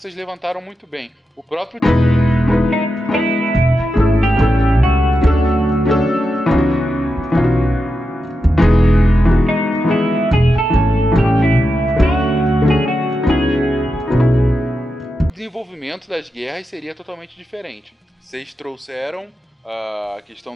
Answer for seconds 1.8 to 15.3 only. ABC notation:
X:1
M:4/4
L:1/16
Q:"Swing 16ths" 1/4=71
K:E
V:1 name="Clean electric guitar"
z4 D2 E4- E =G3 F2- | F12- F2 z2 | z4 D2 E2 G A3 =G E3 | F3 G F2 G8 z2 |]
V:2 name="Felt piano"
[G,B,DEB]2 z [G,B,DEB]2 z [G,B,EBd]2 z2 [A,CEGA]2 [=G,A,B,CEA]3 z | [F,A,C=DA]2 z [F,A,CDA]2 z [E,B,C^D=F^F]3 z [E,B,CD=F^F]4 z2 | [E,G,B,DG]2 z [E,G,B,DF]2 z [E,G,B,Gd]2 z2 [E,A,Cg]2 [E,=G,A,C=G]3 z | [=D,F,A,CF]2 z [D,F,A,CF]2 z [F,B,C^DE]3 z [F,B,CDE]4 z2 |]
V:3 name="Upright bass" clef=bass
E,,,4 z4 E,,, z G,,,2 A,,,2 C,,2 | =D,,4 z2 C,,3 z B,,,2 z3 ^D,, | E,,,4 z4 E,,, z G,,,2 A,,,2 C,,2 | =D,,4 z2 C,,3 z B,,,2 z3 ^D,, |]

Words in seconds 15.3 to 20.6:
desenvolvimento das guerras seria totalmente diferente. Vocês trouxeram uh, a questão